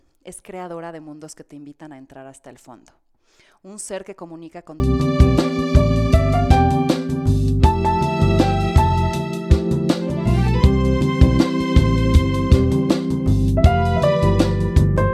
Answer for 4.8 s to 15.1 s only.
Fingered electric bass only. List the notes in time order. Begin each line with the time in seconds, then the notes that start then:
Already playing: C2
5.20 B1
5.58 muted fingered electric bass stroke
5.75 A1
6.13 G1
6.50 E1
7.26 G1
7.64 F1
8.22 G1
8.76 F1
10.26 B1
10.64 C2
11.21 B1
11.60 muted fingered electric bass stroke
11.76 A1
12.15 G1
12.52 E1
13.27 G1
13.64 F1
14.22 G1
14.76 G1